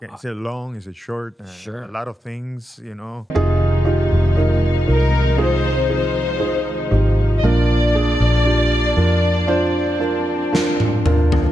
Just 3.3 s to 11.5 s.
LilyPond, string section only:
\new Staff \with { instrumentName = "String section" } { \time 4/4 \key bes \mixolydian \tempo 4 = 59 << { <c ees ees'>1 | d'1 | } \\ { <f aes>1 | bes2 c'2 | } >> }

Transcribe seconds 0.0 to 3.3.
Is it long? Is it short? Uh, Sure. A lot of things, you know.